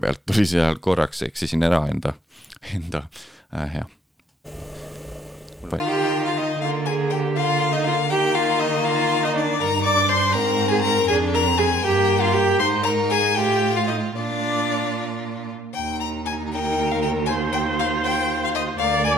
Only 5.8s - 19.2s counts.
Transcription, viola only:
5.88 G4
6.27 F4
6.39 D#4
6.63 F4
6.89 G#4
7.12 G4
7.36 F4
7.73 D#4
7.86 F4
8.10 G4
8.35 F4
8.61 D#4
8.85 F4
9.23 D#4
9.35 D4
9.60 A#4
9.84 D5
10.09 C5
10.33 A#4
10.71 G#4
10.83 A#4
11.09 G#4
11.33 A#4
11.58 G#4
11.84 G4
12.21 F4
12.34 G4
12.60 C5
12.85 A#4
13.11 G#4
13.37 G4
13.76 F4
13.88 D#4
14.15 D4
16.54 A#4
17.28 C5
18.79 D5

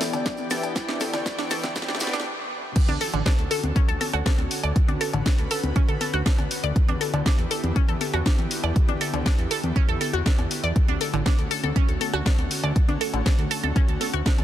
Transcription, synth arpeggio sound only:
0.01 A4
0.14 D3
0.26 D4
0.51 A4
0.89 D4
1.01 A4
1.13 D3
1.38 D4
1.51 A4
1.63 D3
1.88 D4
2.13 D4
2.89 D4
3.01 A4
3.13 D3
3.26 D4
3.51 A4
3.76 C#4
3.88 A4
4.01 A4
4.13 F#4
4.26 D4
4.63 D5
4.88 D4
5.01 A4
5.13 D3
5.26 D4
5.51 A4
5.76 C#4
5.88 A4
6.01 A4
6.14 F#4
6.26 D4
6.64 D5
6.89 D4
7.01 A4
7.13 D3
7.26 D4
7.51 A4
7.76 C#4
7.89 A4
8.01 A4
8.14 F#4
8.26 D4
8.64 D5
8.89 D4
9.01 A4
9.14 D3
9.26 D4
9.51 A4
9.76 C#4
9.89 A4
10.01 A4
10.13 F#4
10.26 D4
10.64 D5
10.88 D4
11.01 A4
11.13 D3
11.26 D4
11.51 A4
11.64 A4
11.76 C#4
12.01 A4
12.13 F#4
12.26 D4
12.63 D5
12.89 D4
13.01 A4
13.14 D3
13.26 D4
13.51 A4
13.64 A4
13.76 C#4
14.01 A4
14.13 F#4
14.26 D4

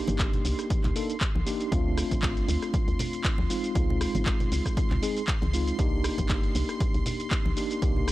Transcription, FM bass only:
0.08 G1
0.45 C2
0.84 C2
1.35 C2
1.72 D2
2.11 A1
2.48 D2
2.88 D2
3.39 D2
3.75 C#2
4.15 G#1
4.52 C#2
4.91 C#2
5.42 C#2
5.79 C2
6.18 G1
6.55 C2
6.94 C2
7.45 C2
7.82 C2

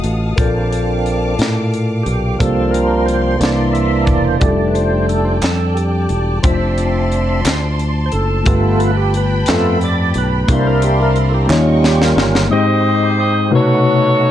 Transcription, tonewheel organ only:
0.38 A#3 C4 D4
2.03 G4
2.39 F3 A#3 D4 A4
2.71 A#4
3.06 C5
3.38 E3 A#3 D4 D5
3.73 E5
4.06 D5
4.24 C5
4.40 G3 A3 D4 D5
4.67 B4
4.74 C5
5.09 A4
5.25 C5
5.43 A4
5.75 G4
6.43 F3 C4 E5
8.06 C5
8.12 A4
8.47 A3 B3 F4
8.79 B4
8.97 G4
9.17 B4
9.49 A3 B3 F4 A4
9.84 D5
10.18 B4
10.51 A#3 D4 E4 C5
10.67 A#4
10.84 G4
11.02 A#4
11.18 E4
11.29 A4
11.34 G4
11.50 G3 C#4 D#4 F4
11.87 G4
12.03 A#4
12.52 G#3 C4 D#4 G4 C5
13.51 A3 B3 D#4 F#4 A#4
13.58 B4

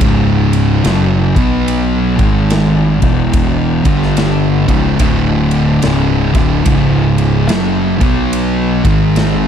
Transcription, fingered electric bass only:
0.01 C#1
0.85 F#1
1.37 B1
2.19 G#1
3.03 E1
3.86 G1
4.69 C#1
5.00 D1
5.85 C#1
6.35 D1
6.66 C#1
7.51 F#1
8.02 B1
8.85 G#1

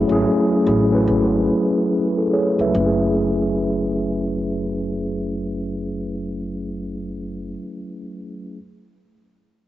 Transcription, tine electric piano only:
Already playing: F#3 A3 C#4 E4 G#4
0.08 F#3 A3 C#4 E4
0.12 G#4
0.62 F#3 A3 C#4 E4
0.67 G#4
0.89 F#3 A3 C#4
0.93 E4 B4
2.17 E4 A4
2.33 G#4 C#5
2.61 B4 E5
2.65 F#3
2.71 A3
2.76 C#4
2.81 E4
2.86 G#4

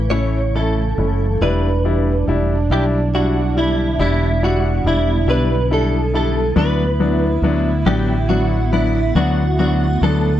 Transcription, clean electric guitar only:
0.10 C#5
0.56 A4
1.42 B4
2.72 G4
3.15 F#4
3.58 E4
4.01 E4
4.44 F#4
4.87 E4
5.30 B4
5.73 A4
6.15 A4
6.58 B4
7.87 G4
8.29 F#4
8.73 E4
9.16 F#4
9.59 F#4
10.03 A4

